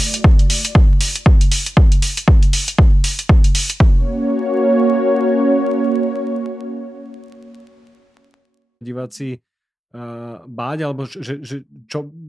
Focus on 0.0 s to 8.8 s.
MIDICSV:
0, 0, Header, 1, 3, 480
1, 0, Start_track
1, 0, Tempo, 508475
1, 1669, Time_signature, 4, 2, 24, 8
1, 8314, End_track
2, 0, Start_track
2, 0, Title_t, "Analog synth pad"
2, 0, Program_c, 0, 89
2, 0, Note_on_c, 0, 57, 77
2, 0, Note_on_c, 0, 64, 73
2, 0, Note_on_c, 0, 66, 74
2, 0, Note_on_c, 0, 74, 84
2, 1631, Note_off_c, 0, 64, 0
2, 1650, Note_off_c, 0, 57, 0
2, 1650, Note_off_c, 0, 66, 0
2, 1650, Note_off_c, 0, 74, 0
2, 3588, Note_on_c, 0, 61, 72
2, 3588, Note_on_c, 0, 66, 69
2, 3588, Note_on_c, 0, 73, 82
2, 3589, Note_on_c, 0, 58, 76
2, 7220, Note_off_c, 0, 61, 0
2, 7220, Note_off_c, 0, 66, 0
2, 7220, Note_off_c, 0, 73, 0
2, 7221, Note_off_c, 0, 58, 0
2, 8314, End_track
3, 0, Start_track
3, 0, Title_t, "Drums"
3, 131, Note_on_c, 9, 42, 57
3, 225, Note_off_c, 9, 42, 0
3, 229, Note_on_c, 9, 36, 120
3, 324, Note_off_c, 9, 36, 0
3, 370, Note_on_c, 9, 42, 32
3, 465, Note_off_c, 9, 42, 0
3, 471, Note_on_c, 9, 46, 96
3, 565, Note_off_c, 9, 46, 0
3, 611, Note_on_c, 9, 42, 63
3, 705, Note_off_c, 9, 42, 0
3, 709, Note_on_c, 9, 36, 112
3, 803, Note_off_c, 9, 36, 0
3, 950, Note_on_c, 9, 46, 99
3, 1044, Note_off_c, 9, 46, 0
3, 1091, Note_on_c, 9, 42, 55
3, 1185, Note_off_c, 9, 42, 0
3, 1189, Note_on_c, 9, 36, 118
3, 1283, Note_off_c, 9, 36, 0
3, 1331, Note_on_c, 9, 42, 46
3, 1425, Note_off_c, 9, 42, 0
3, 1430, Note_on_c, 9, 46, 100
3, 1524, Note_off_c, 9, 46, 0
3, 1570, Note_on_c, 9, 42, 59
3, 1665, Note_off_c, 9, 42, 0
3, 1669, Note_on_c, 9, 36, 113
3, 1763, Note_off_c, 9, 36, 0
3, 1810, Note_on_c, 9, 42, 44
3, 1905, Note_off_c, 9, 42, 0
3, 1910, Note_on_c, 9, 46, 98
3, 2004, Note_off_c, 9, 46, 0
3, 2051, Note_on_c, 9, 42, 54
3, 2145, Note_off_c, 9, 42, 0
3, 2149, Note_on_c, 9, 36, 110
3, 2243, Note_off_c, 9, 36, 0
3, 2290, Note_on_c, 9, 42, 33
3, 2384, Note_off_c, 9, 42, 0
3, 2390, Note_on_c, 9, 46, 95
3, 2485, Note_off_c, 9, 46, 0
3, 2530, Note_on_c, 9, 42, 59
3, 2624, Note_off_c, 9, 42, 0
3, 2629, Note_on_c, 9, 36, 108
3, 2723, Note_off_c, 9, 36, 0
3, 2870, Note_on_c, 9, 46, 97
3, 2964, Note_off_c, 9, 46, 0
3, 3010, Note_on_c, 9, 42, 54
3, 3104, Note_off_c, 9, 42, 0
3, 3109, Note_on_c, 9, 36, 114
3, 3203, Note_off_c, 9, 36, 0
3, 3249, Note_on_c, 9, 42, 43
3, 3344, Note_off_c, 9, 42, 0
3, 3349, Note_on_c, 9, 46, 99
3, 3443, Note_off_c, 9, 46, 0
3, 3489, Note_on_c, 9, 42, 56
3, 3583, Note_off_c, 9, 42, 0
3, 3588, Note_on_c, 9, 36, 96
3, 3683, Note_off_c, 9, 36, 0
3, 8314, End_track
0, 0, End_of_file